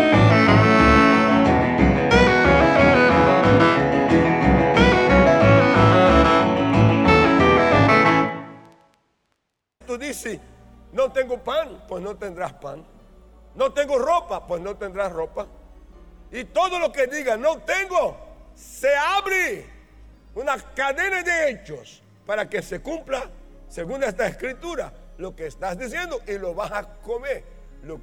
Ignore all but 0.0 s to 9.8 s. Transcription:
Already playing: D#4 F#4
0.00 A3 D4
0.12 A1 A2 E3 A3 C#4 D4 E4
0.29 A2 E3 A3 C#4 E4, muted upright bass stroke
0.46 A1 A2 E3 F#3 A3 C#4 E4
0.61 A2 F#3 A3 C#4 E4, muted upright bass stroke
0.77 C#2 A2 E3 A3 C#4 E4
0.93 A2 E3 A3 C#4 E4, muted upright bass stroke
1.10 F#1 A2 E3 F#3 A3 C#4 E4
1.28 A1 A2 F#3 A3 C#4 E4
1.45 E1 E2 B2 E3 G#3 B3 E4
1.61 E2 B2 E3 G#3 B3 E4, muted upright bass stroke
1.78 B1 E2 C#3 E3 G#3 B3 E4
1.94 E2 C#3 E3 G#3 B3 E4, muted upright bass stroke
2.10 B1 E2 B2 E3 G#3 B3 E4 B4
2.27 E2 B2 E3 G#3 B3 E4 F#4, muted upright bass stroke
2.44 D2 E2 C#3 E3 G#3 B3 C#4 E4
2.61 E2 C#3 G#3 B3 E4, muted upright bass stroke
2.65 E3
2.77 E1 E2 B2 E3 C#4
2.81 G#3 B3 E4
2.94 E2 B2 E3 G#3 B3 E4, muted upright bass stroke
3.09 E1 E2 C#3 E3 G#3
3.14 B3 E4
3.25 E2 C#3 F#3 E4, muted upright bass stroke
3.29 E3 G#3 B3
3.41 G#1 E2 B2 E3
3.46 G#3 B3 E4
3.58 E2 B2 E3 B3 E4, muted upright bass stroke
3.62 E3 G#3
3.75 D2 E2 C#3 E3 G#3 B3
3.80 E4
3.91 E1 E2 C#3 G#3 B3 E4
3.95 E3
4.08 E1 E2 B2 E3 G#3 B3 E4
4.24 E2 B2 G#3 B3 E4, muted upright bass stroke
4.29 E3
4.41 B1 E2 C#3 E3 G#3 B3 E4
4.57 E2 C#3 G#3 B3 E4, muted upright bass stroke
4.62 E3
4.74 B1 E2 B2 E3 G#3 B3 E4 B4
4.91 E2 B2 E3 G#3 B3 E4 F#4, muted upright bass stroke
5.06 B1 E2 C#3 E3 G#3 B3 C#4 E4
5.23 E2 C#3 E3 G#3 B3 E4
5.40 A1 A2 E3 A3 C#4 E4
5.56 A2 E3 A3 C#4 E4, muted upright bass stroke
5.60 B3
5.73 A1 A2 E3 F#3 A3 C#4 E4
5.90 A2 F#3 A3 C#4 E4, muted upright bass stroke
6.06 C#2 A2 E3 A3 C#4 E4
6.23 A2 E3 C#4 E4, muted upright bass stroke
6.27 A3
6.38 F#1 A2 E3 F#3 A3
6.42 C#4 E4
6.55 A1 A2 F#3 A3 C#4 E4
6.72 A1 A2 E3 A3 C#4 E4
6.89 A2 E3 A3 C#4 E4, muted upright bass stroke
7.04 D#2 A2 E3 F#3 A3 C#4 E4 A4
7.21 A2 F#3 A3 C#4 E4, muted upright bass stroke
7.25 E4
7.38 E1 E2 B2 E3 G#3 B3 E4 G4
7.55 E2 B2 E3 G#3 B3 E4, muted upright bass stroke
7.71 G#1 E2 C#3 E3 G#3 B3 D4
7.75 E4
7.88 E2 C#3 G#3 A3 B3 E4, muted upright bass stroke
7.92 E3
8.04 A1 A2 E3 A3 C#4 E4

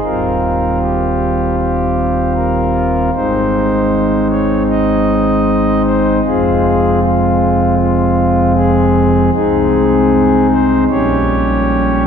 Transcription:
0.03 D#1 D#2 G3 C4 F4 A#4
0.80 G4
1.58 G4
2.35 A#4
3.14 G#1 G#2 G#3 C4 D#4 C5
4.30 C#5
4.69 D#5
5.84 C5
6.25 F1 F2 G#3 C4 F4 G#4
7.01 F4
7.77 F4
8.54 G#4
9.33 C2 C3 G#3 C4 D#4 G#4
10.50 C5
10.90 A#1 A#2 G3 C#4 G4 C#5

